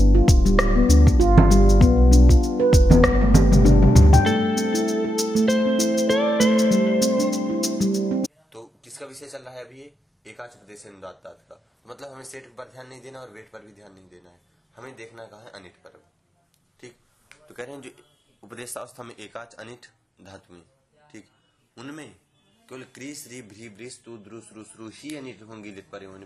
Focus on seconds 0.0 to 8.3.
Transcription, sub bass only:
0, 0, Header, 1, 2, 480
1, 0, Start_track
1, 0, Key_signature, 0, "minor"
1, 0, Tempo, 612245
1, 1420, Time_signature, 4, 2, 24, 8
1, 6480, End_track
2, 0, Start_track
2, 0, Title_t, "Sub bass"
2, 0, Program_c, 0, 38
2, 0, Note_on_c, 0, 31, 104
2, 173, Note_off_c, 0, 31, 0
2, 220, Note_on_c, 0, 26, 85
2, 654, Note_off_c, 0, 26, 0
2, 697, Note_on_c, 0, 38, 87
2, 881, Note_off_c, 0, 38, 0
2, 937, Note_on_c, 0, 31, 102
2, 1418, Note_on_c, 0, 35, 115
2, 1430, Note_off_c, 0, 31, 0
2, 1853, Note_off_c, 0, 35, 0
2, 2138, Note_on_c, 0, 29, 86
2, 2377, Note_on_c, 0, 31, 77
2, 2389, Note_off_c, 0, 29, 0
2, 2852, Note_off_c, 0, 31, 0
2, 2857, Note_on_c, 0, 31, 93
2, 3041, Note_off_c, 0, 31, 0
2, 3099, Note_on_c, 0, 38, 97
2, 3282, Note_off_c, 0, 38, 0
2, 6480, End_track
0, 0, End_of_file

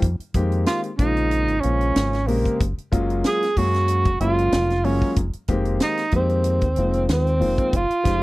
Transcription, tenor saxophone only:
0, 0, Header, 1, 2, 480
1, 0, Start_track
1, 0, Key_signature, -4, "minor"
1, 0, Tempo, 643087
1, 13, Time_signature, 4, 2, 24, 8
1, 6136, End_track
2, 0, Start_track
2, 0, Title_t, "Tenor saxophone"
2, 0, Program_c, 0, 66
2, 500, Note_on_c, 0, 65, 91
2, 607, Note_off_c, 0, 65, 0
2, 731, Note_on_c, 0, 63, 89
2, 1196, Note_on_c, 0, 61, 86
2, 1207, Note_off_c, 0, 63, 0
2, 1695, Note_on_c, 0, 58, 73
2, 1706, Note_off_c, 0, 61, 0
2, 1936, Note_off_c, 0, 58, 0
2, 2437, Note_on_c, 0, 68, 96
2, 2667, Note_on_c, 0, 66, 87
2, 2678, Note_off_c, 0, 68, 0
2, 3135, Note_off_c, 0, 66, 0
2, 3139, Note_on_c, 0, 65, 90
2, 3617, Note_on_c, 0, 61, 73
2, 3628, Note_off_c, 0, 65, 0
2, 3857, Note_off_c, 0, 61, 0
2, 4348, Note_on_c, 0, 63, 90
2, 4565, Note_off_c, 0, 63, 0
2, 4594, Note_on_c, 0, 60, 71
2, 5273, Note_off_c, 0, 60, 0
2, 5315, Note_on_c, 0, 60, 80
2, 5795, Note_on_c, 0, 65, 95
2, 5806, Note_off_c, 0, 60, 0
2, 6136, Note_off_c, 0, 65, 0
2, 6136, End_track
0, 0, End_of_file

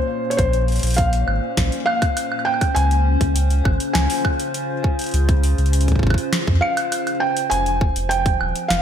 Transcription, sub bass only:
0, 0, Header, 1, 2, 480
1, 0, Start_track
1, 0, Tempo, 594059
1, 312, Time_signature, 4, 2, 24, 8
1, 7120, End_track
2, 0, Start_track
2, 0, Title_t, "Sub bass"
2, 0, Program_c, 0, 38
2, 312, Note_on_c, 0, 34, 99
2, 641, Note_off_c, 0, 34, 0
2, 671, Note_on_c, 0, 34, 91
2, 1001, Note_off_c, 0, 34, 0
2, 1031, Note_on_c, 0, 32, 92
2, 1132, Note_off_c, 0, 32, 0
2, 1272, Note_on_c, 0, 34, 105
2, 1373, Note_off_c, 0, 34, 0
2, 2231, Note_on_c, 0, 37, 101
2, 2561, Note_off_c, 0, 37, 0
2, 2592, Note_on_c, 0, 37, 93
2, 2921, Note_off_c, 0, 37, 0
2, 2952, Note_on_c, 0, 32, 93
2, 3053, Note_off_c, 0, 32, 0
2, 3191, Note_on_c, 0, 37, 106
2, 3292, Note_off_c, 0, 37, 0
2, 4151, Note_on_c, 0, 37, 102
2, 4481, Note_off_c, 0, 37, 0
2, 4510, Note_on_c, 0, 37, 95
2, 4840, Note_off_c, 0, 37, 0
2, 4872, Note_on_c, 0, 32, 91
2, 4973, Note_off_c, 0, 32, 0
2, 5231, Note_on_c, 0, 41, 95
2, 5333, Note_off_c, 0, 41, 0
2, 6071, Note_on_c, 0, 29, 102
2, 6401, Note_off_c, 0, 29, 0
2, 6430, Note_on_c, 0, 29, 90
2, 6761, Note_off_c, 0, 29, 0
2, 6790, Note_on_c, 0, 27, 93
2, 6892, Note_off_c, 0, 27, 0
2, 7031, Note_on_c, 0, 29, 106
2, 7120, Note_off_c, 0, 29, 0
2, 7120, End_track
0, 0, End_of_file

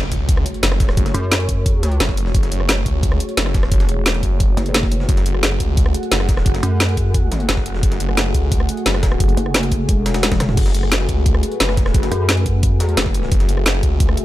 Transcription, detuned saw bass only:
0, 0, Header, 1, 2, 480
1, 0, Start_track
1, 0, Key_signature, 3, "minor"
1, 0, Tempo, 342857
1, 1362, Time_signature, 4, 2, 24, 8
1, 19949, End_track
2, 0, Start_track
2, 0, Title_t, "Detuned saw bass"
2, 0, Program_c, 0, 39
2, 0, Note_on_c, 0, 30, 99
2, 142, Note_off_c, 0, 30, 0
2, 162, Note_on_c, 0, 37, 99
2, 623, Note_off_c, 0, 37, 0
2, 881, Note_on_c, 0, 30, 99
2, 1342, Note_off_c, 0, 30, 0
2, 1363, Note_on_c, 0, 30, 97
2, 1583, Note_off_c, 0, 30, 0
2, 2801, Note_on_c, 0, 30, 101
2, 3263, Note_off_c, 0, 30, 0
2, 3284, Note_on_c, 0, 30, 98
2, 3504, Note_off_c, 0, 30, 0
2, 3522, Note_on_c, 0, 30, 96
2, 3983, Note_off_c, 0, 30, 0
2, 4003, Note_on_c, 0, 37, 101
2, 4463, Note_off_c, 0, 37, 0
2, 4722, Note_on_c, 0, 30, 100
2, 5183, Note_off_c, 0, 30, 0
2, 5202, Note_on_c, 0, 30, 98
2, 5423, Note_off_c, 0, 30, 0
2, 5442, Note_on_c, 0, 28, 99
2, 5903, Note_off_c, 0, 28, 0
2, 5922, Note_on_c, 0, 30, 102
2, 6383, Note_off_c, 0, 30, 0
2, 7122, Note_on_c, 0, 30, 98
2, 7343, Note_off_c, 0, 30, 0
2, 7361, Note_on_c, 0, 30, 99
2, 7823, Note_off_c, 0, 30, 0
2, 7842, Note_on_c, 0, 37, 100
2, 8303, Note_off_c, 0, 37, 0
2, 8562, Note_on_c, 0, 30, 99
2, 9023, Note_off_c, 0, 30, 0
2, 9042, Note_on_c, 0, 30, 101
2, 9263, Note_off_c, 0, 30, 0
2, 10482, Note_on_c, 0, 30, 99
2, 10943, Note_off_c, 0, 30, 0
2, 10963, Note_on_c, 0, 30, 100
2, 11183, Note_off_c, 0, 30, 0
2, 11201, Note_on_c, 0, 30, 97
2, 11663, Note_off_c, 0, 30, 0
2, 11683, Note_on_c, 0, 37, 102
2, 12143, Note_off_c, 0, 37, 0
2, 12402, Note_on_c, 0, 30, 98
2, 12863, Note_off_c, 0, 30, 0
2, 12883, Note_on_c, 0, 30, 96
2, 13103, Note_off_c, 0, 30, 0
2, 14803, Note_on_c, 0, 30, 100
2, 15023, Note_off_c, 0, 30, 0
2, 15041, Note_on_c, 0, 30, 98
2, 15503, Note_off_c, 0, 30, 0
2, 15523, Note_on_c, 0, 37, 104
2, 15984, Note_off_c, 0, 37, 0
2, 16242, Note_on_c, 0, 30, 96
2, 16703, Note_off_c, 0, 30, 0
2, 16723, Note_on_c, 0, 30, 98
2, 16944, Note_off_c, 0, 30, 0
2, 18162, Note_on_c, 0, 30, 98
2, 18623, Note_off_c, 0, 30, 0
2, 18644, Note_on_c, 0, 30, 98
2, 18864, Note_off_c, 0, 30, 0
2, 18881, Note_on_c, 0, 30, 100
2, 19342, Note_off_c, 0, 30, 0
2, 19363, Note_on_c, 0, 37, 99
2, 19823, Note_off_c, 0, 37, 0
2, 19949, End_track
0, 0, End_of_file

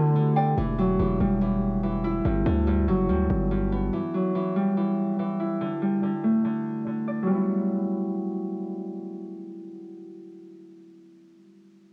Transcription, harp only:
0, 0, Header, 1, 2, 480
1, 0, Start_track
1, 0, Key_signature, 1, "minor"
1, 0, Tempo, 419580
1, 656, Time_signature, 4, 2, 24, 8
1, 13647, End_track
2, 0, Start_track
2, 0, Title_t, "Harp"
2, 0, Program_c, 0, 46
2, 0, Note_on_c, 0, 50, 86
2, 0, Note_on_c, 0, 57, 77
2, 0, Note_on_c, 0, 59, 86
2, 0, Note_on_c, 0, 64, 82
2, 130, Note_off_c, 0, 59, 0
2, 162, Note_off_c, 0, 50, 0
2, 176, Note_on_c, 0, 50, 78
2, 416, Note_on_c, 0, 74, 90
2, 656, Note_on_c, 0, 52, 98
2, 713, Note_off_c, 0, 50, 0
2, 895, Note_on_c, 0, 54, 82
2, 1122, Note_off_c, 0, 52, 0
2, 1135, Note_on_c, 0, 52, 84
2, 1375, Note_on_c, 0, 55, 81
2, 1484, Note_off_c, 0, 64, 0
2, 1602, Note_off_c, 0, 52, 0
2, 1616, Note_on_c, 0, 52, 90
2, 2083, Note_off_c, 0, 52, 0
2, 2096, Note_on_c, 0, 52, 82
2, 2336, Note_on_c, 0, 64, 88
2, 2528, Note_off_c, 0, 74, 0
2, 2575, Note_on_c, 0, 43, 85
2, 2633, Note_off_c, 0, 52, 0
2, 2633, Note_off_c, 0, 54, 0
2, 2633, Note_off_c, 0, 55, 0
2, 2816, Note_on_c, 0, 50, 78
2, 3042, Note_off_c, 0, 43, 0
2, 3055, Note_on_c, 0, 43, 85
2, 3266, Note_off_c, 0, 57, 0
2, 3295, Note_on_c, 0, 54, 88
2, 3522, Note_off_c, 0, 43, 0
2, 3536, Note_on_c, 0, 43, 86
2, 4002, Note_off_c, 0, 43, 0
2, 4016, Note_on_c, 0, 43, 81
2, 4257, Note_on_c, 0, 59, 86
2, 4497, Note_on_c, 0, 52, 88
2, 4553, Note_off_c, 0, 43, 0
2, 4553, Note_off_c, 0, 50, 0
2, 4553, Note_off_c, 0, 54, 0
2, 4738, Note_on_c, 0, 54, 75
2, 4963, Note_off_c, 0, 52, 0
2, 4977, Note_on_c, 0, 52, 88
2, 5216, Note_on_c, 0, 55, 81
2, 5324, Note_off_c, 0, 64, 0
2, 5443, Note_off_c, 0, 52, 0
2, 5457, Note_on_c, 0, 52, 86
2, 5924, Note_off_c, 0, 52, 0
2, 5937, Note_on_c, 0, 52, 83
2, 6176, Note_on_c, 0, 64, 81
2, 6416, Note_on_c, 0, 50, 90
2, 6473, Note_off_c, 0, 52, 0
2, 6473, Note_off_c, 0, 54, 0
2, 6473, Note_off_c, 0, 55, 0
2, 6656, Note_on_c, 0, 55, 75
2, 6883, Note_off_c, 0, 50, 0
2, 6897, Note_on_c, 0, 50, 80
2, 6953, Note_off_c, 0, 55, 0
2, 7137, Note_on_c, 0, 57, 79
2, 7362, Note_off_c, 0, 50, 0
2, 7376, Note_on_c, 0, 50, 83
2, 7810, Note_off_c, 0, 59, 0
2, 7842, Note_off_c, 0, 50, 0
2, 7856, Note_on_c, 0, 50, 73
2, 8096, Note_on_c, 0, 74, 84
2, 8268, Note_on_c, 0, 54, 80
2, 8314, Note_on_c, 0, 55, 75
2, 8360, Note_on_c, 0, 59, 75
2, 8393, Note_off_c, 0, 50, 0
2, 8401, Note_off_c, 0, 64, 0
2, 8405, Note_on_c, 0, 64, 86
2, 10209, Note_off_c, 0, 74, 0
2, 10945, Note_off_c, 0, 57, 0
2, 12874, Note_off_c, 0, 54, 0
2, 12920, Note_off_c, 0, 55, 0
2, 12966, Note_off_c, 0, 59, 0
2, 13011, Note_off_c, 0, 64, 0
2, 13647, End_track
0, 0, End_of_file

